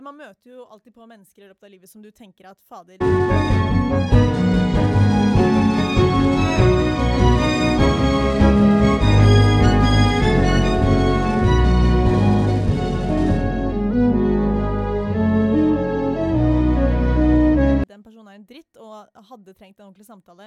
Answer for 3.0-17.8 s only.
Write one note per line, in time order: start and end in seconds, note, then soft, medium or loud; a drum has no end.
3.00 3.29 A3 medium
3.00 3.49 F#4 loud
3.00 3.90 A5 medium
3.00 3.89 C#6 medium
3.09 3.17 F#1 soft
3.09 3.17 F#2 medium
3.09 3.17 A3 medium
3.28 3.38 F#1 medium
3.28 3.38 F#2 soft
3.28 3.36 C#3 medium
3.28 3.36 F#3 medium
3.28 3.38 A3 medium
3.28 3.37 A3 medium
3.28 3.49 D#4 medium
3.28 3.37 F#4 medium
3.28 3.37 C#5 medium
3.28 3.49 D#6 medium
3.49 3.58 F#1 medium
3.49 3.58 F#2 medium
3.49 3.69 A3 medium
3.49 3.91 C#4 medium
3.49 3.69 C#4 medium
3.49 3.92 C#6 medium
3.49 concert bass drum medium
3.49 snare medium
3.71 3.79 F#1 medium
3.71 3.80 F#2 medium
3.71 3.79 A3 medium
3.71 3.92 B3 medium
3.88 4.00 F#1 medium
3.88 3.97 C#3 medium
3.88 3.97 F#3 medium
3.88 4.00 G#3 medium
3.88 4.00 A3 medium
3.88 4.00 C#4 medium
3.88 3.99 C#5 medium
3.88 4.12 G#5 medium
3.93 4.01 F#2 medium
4.09 4.21 G#1 medium
4.09 4.69 D#3 medium
4.09 4.68 B3 medium
4.09 4.31 B3 medium
4.09 4.31 D#4 medium
4.09 5.31 G#4 medium
4.09 5.31 B4 medium
4.09 4.70 B4 medium
4.09 4.32 B5 loud
4.09 concert bass drum medium
4.09 snare medium
4.09 crash soft
4.13 4.33 B3 medium
4.33 4.41 G#1 medium
4.33 4.74 F#3 medium
4.33 4.42 B3 medium
4.33 4.73 F#5 medium
4.33 snare soft
4.53 4.62 G#1 medium
4.53 4.63 G#3 medium
4.53 4.62 B3 medium
4.53 snare medium
4.72 4.82 G#1 medium
4.72 5.33 D#3 medium
4.72 4.94 G#3 medium
4.72 5.33 B3 medium
4.72 4.93 B3 medium
4.72 4.94 D#4 medium
4.72 5.36 B4 medium
4.72 4.92 G#5 medium
4.72 concert bass drum medium
4.72 snare medium
4.93 5.02 G#1 medium
4.93 5.35 G#3 medium
4.93 5.04 B3 medium
4.93 5.34 G#5 loud
5.14 5.22 G#1 medium
5.14 5.25 G#3 medium
5.14 5.25 B3 medium
5.34 5.42 F#1 medium
5.34 5.96 F#3 medium
5.34 5.55 F#3 medium
5.34 5.76 A3 medium
5.34 5.95 C#4 medium
5.34 5.96 F#4 medium
5.34 5.55 F#4 medium
5.34 6.55 A4 medium
5.34 6.55 C#5 medium
5.34 5.76 A5 medium
5.34 concert bass drum medium
5.34 snare medium
5.56 5.64 F#1 soft
5.56 5.64 F#3 medium
5.56 5.65 C#4 medium
5.76 5.85 F#1 medium
5.76 5.85 F#3 soft
5.76 5.84 A3 medium
5.76 5.84 D#4 medium
5.76 5.97 D#6 loud
5.95 6.05 F#1 medium
5.95 6.15 F#3 medium
5.95 6.56 F#3 medium
5.95 6.36 C#4 medium
5.95 6.56 C#4 medium
5.95 6.56 F#4 medium
5.95 6.15 F#4 medium
5.95 6.36 C#6 medium
5.95 concert bass drum medium
5.95 snare medium
6.17 6.25 F#1 medium
6.17 6.25 F#3 medium
6.17 6.25 C#4 medium
6.37 6.45 F#1 medium
6.37 6.45 F#3 medium
6.37 6.45 A3 medium
6.37 6.57 E4 medium
6.37 6.57 E6 loud
6.56 6.65 B1 medium
6.56 6.76 F#3 loud
6.56 7.18 F#3 medium
6.56 7.18 B3 medium
6.56 6.98 D#4 medium
6.56 7.17 F#4 medium
6.56 6.76 F#4 medium
6.56 7.77 B4 medium
6.56 7.79 D#5 medium
6.56 6.97 D#6 medium
6.56 concert bass drum medium
6.56 snare medium
6.78 6.86 B1 medium
6.78 6.87 F#3 medium
6.78 6.87 D#4 medium
6.78 snare medium
6.97 7.06 B1 medium
6.97 7.06 F#3 medium
6.97 7.06 B3 medium
6.97 7.17 C#4 medium
6.97 7.18 C#6 loud
6.97 snare medium
7.17 7.26 B1 loud
7.17 7.37 F#3 medium
7.17 7.79 F#3 medium
7.17 7.38 B3 loud
7.17 7.78 B3 medium
7.17 7.37 F#4 medium
7.17 7.80 F#4 medium
7.17 7.38 B5 loud
7.17 concert bass drum medium
7.17 snare medium
7.37 7.47 B1 medium
7.37 7.47 F#3 medium
7.37 7.78 D#4 loud
7.37 7.47 D#4 medium
7.37 7.77 D#6 loud
7.59 7.67 B1 medium
7.59 7.67 F#3 medium
7.59 7.67 B3 medium
7.78 7.87 C#2 medium
7.78 8.40 E3 medium
7.78 8.40 G#3 medium
7.78 7.87 C#4 loud
7.78 7.98 C#4 medium
7.78 7.98 E4 loud
7.78 8.97 G#4 medium
7.78 8.39 G#4 medium
7.78 9.00 E5 medium
7.78 7.97 C#6 loud
7.78 concert bass drum medium
7.78 snare medium
7.98 8.08 C#2 medium
7.98 8.38 C#4 medium
7.98 8.09 C#4 medium
7.98 8.38 C#6 loud
8.19 8.27 C#2 medium
8.19 8.28 G#3 medium
8.19 8.29 C#4 medium
8.39 8.47 C#2 medium
8.39 9.00 E3 medium
8.39 8.60 G#3 medium
8.39 9.00 G#3 medium
8.39 8.59 C#4 loud
8.39 8.59 E4 medium
8.39 8.99 G#4 medium
8.39 8.47 G#5 loud
8.39 concert bass drum medium
8.39 snare medium
8.60 8.68 C#2 medium
8.60 8.69 C#4 medium
8.80 8.88 C#2 medium
8.80 8.90 G#3 medium
8.80 8.99 C#4 medium
8.80 8.90 C#4 medium
8.80 8.99 C#6 loud
8.99 9.54 G#1 medium
8.99 10.17 D#3 medium
8.99 9.20 G#3 medium
8.99 10.17 B3 medium
8.99 9.20 D#4 loud
8.99 9.20 D#4 medium
8.99 10.17 G#4 medium
8.99 9.20 B4 medium
8.99 9.20 D#6 loud
8.99 concert bass drum medium
8.99 snare medium
8.99 crash soft
9.20 9.41 B3 medium
9.20 9.61 G#4 loud
9.20 9.41 G#4 medium
9.20 9.41 D#5 medium
9.20 9.60 G#6 loud
9.20 snare medium
9.40 9.61 G#3 medium
9.40 9.61 D#4 medium
9.40 9.61 B4 medium
9.40 snare medium
9.60 10.14 G#1 medium
9.60 9.81 B3 medium
9.60 9.81 F#4 loud
9.60 9.81 G#4 medium
9.60 9.81 D#5 medium
9.60 9.70 F#6 loud
9.60 concert bass drum medium
9.60 snare medium
9.81 10.00 G#3 medium
9.81 10.00 D#4 medium
9.81 10.21 G#4 loud
9.81 10.00 B4 medium
9.81 10.21 G#6 loud
10.01 10.22 B3 medium
10.01 10.22 G#4 medium
10.01 10.22 D#5 medium
10.21 10.75 F#1 medium
10.21 11.41 C#3 medium
10.21 11.43 A3 medium
10.21 10.41 A3 medium
10.21 10.40 F#4 medium
10.21 12.50 F#4 medium
10.21 10.41 F#4 medium
10.21 10.41 A4 loud
10.21 10.41 C#5 medium
10.21 10.29 A6 loud
10.21 concert bass drum medium
10.21 snare medium
10.41 10.62 F#3 medium
10.41 10.62 C#4 medium
10.41 10.62 F#4 medium
10.41 10.62 A4 medium
10.41 10.63 F#5 medium
10.41 10.62 F#6 loud
10.61 10.82 A3 medium
10.61 10.70 D#4 medium
10.61 10.82 F#4 medium
10.61 10.82 C#5 medium
10.61 10.71 D#6 loud
10.81 11.36 F#1 medium
10.81 11.02 F#3 medium
10.81 11.21 C#4 medium
10.81 11.02 C#4 medium
10.81 11.02 A4 medium
10.81 11.03 F#5 medium
10.81 11.23 C#6 medium
10.81 concert bass drum medium
10.81 snare medium
11.03 11.22 A3 medium
11.03 11.22 F#4 medium
11.03 11.22 C#5 medium
11.23 11.42 F#3 medium
11.23 11.43 A3 medium
11.23 11.44 C#4 medium
11.23 11.43 A4 medium
11.23 11.43 F#5 medium
11.23 11.32 A5 medium
11.42 12.00 B1 medium
11.42 12.64 D#3 medium
11.42 12.63 F#3 medium
11.42 12.65 B3 medium
11.42 11.64 B3 medium
11.42 12.63 F#4 medium
11.42 12.63 B4 medium
11.42 12.63 D#5 medium
11.42 11.63 B5 loud
11.42 concert bass drum medium
11.42 snare medium
11.64 12.05 F#3 medium
11.64 12.04 F#5 medium
11.64 snare soft
11.84 snare medium
12.05 12.67 G#1 medium
12.05 12.46 G#3 medium
12.05 12.46 G#5 medium
12.05 concert bass drum medium
12.05 snare medium
12.46 12.66 F#3 medium
12.46 12.54 F#5 medium
12.66 13.69 F#1 medium
12.66 13.69 C#3 medium
12.66 13.28 F#3 medium
12.66 13.69 F#3 medium
12.66 13.71 A3 medium
12.66 13.69 F#4 medium
12.66 13.69 A4 medium
12.66 13.71 C#5 medium
12.66 13.08 F#5 medium
12.66 concert bass drum medium
12.66 snare medium
13.08 13.28 D#4 medium
13.08 13.30 D#5 medium
13.08 13.28 D#5 medium
13.28 13.71 C#4 medium
13.28 13.70 C#5 medium
13.28 13.71 C#5 medium
13.28 concert bass drum medium
13.28 snare medium
13.70 13.92 G#3 medium
13.70 13.91 G#4 medium
13.70 13.92 G#4 medium
13.91 15.10 G#1 medium
13.91 15.10 G#2 medium
13.91 15.10 D#3 medium
13.91 15.10 G#3 medium
13.91 14.13 B3 medium
13.91 15.10 G#4 medium
13.91 14.11 B4 medium
13.91 14.12 B4 medium
13.91 15.10 B4 medium
14.12 14.54 F#3 medium
14.12 14.53 F#4 medium
14.12 14.52 F#4 medium
14.52 14.72 G#3 medium
14.52 14.72 G#4 medium
14.52 15.10 B4 medium
14.72 15.13 G#3 medium
14.72 15.15 G#4 medium
14.72 15.13 G#4 medium
15.13 16.33 F#1 medium
15.13 16.33 F#2 medium
15.13 16.32 C#3 medium
15.13 17.53 F#3 medium
15.13 15.54 A3 medium
15.13 15.54 A4 medium
15.13 16.31 A4 medium
15.13 15.54 A4 medium
15.13 16.34 A4 medium
15.13 15.75 C#5 medium
15.13 16.36 C#5 medium
15.53 15.75 D#4 medium
15.53 15.74 D#5 medium
15.53 15.60 D#5 medium
15.73 16.16 C#4 medium
15.73 16.34 A4 medium
15.73 16.14 C#5 medium
15.73 16.15 C#5 medium
16.15 16.36 E4 medium
16.15 16.21 E5 medium
16.15 16.36 E5 medium
16.35 17.54 B1 medium
16.35 17.55 B2 medium
16.35 17.53 D#3 medium
16.35 16.76 D#4 medium
16.35 17.57 F#4 medium
16.35 17.53 B4 medium
16.35 17.55 B4 medium
16.35 16.78 D#5 medium
16.35 16.75 D#5 medium
16.35 17.55 D#5 medium
16.76 16.85 C#4 medium
16.76 16.98 C#5 medium
16.76 16.96 C#5 medium
16.96 17.17 B3 medium
16.96 17.18 B4 medium
16.96 17.16 B4 medium
17.16 17.56 D#4 medium
17.16 17.55 D#5 medium
17.16 17.58 D#5 medium
17.56 17.84 C#2 medium
17.56 17.84 C#3 medium
17.56 17.84 E3 medium
17.56 17.84 G#3 medium
17.56 17.77 C#4 medium
17.56 17.84 E4 medium
17.56 17.84 G#4 medium
17.56 17.76 C#5 medium
17.56 17.84 C#5 medium
17.56 17.75 C#5 medium
17.56 17.84 E5 medium
17.76 17.84 C#4 medium
17.76 17.84 C#5 medium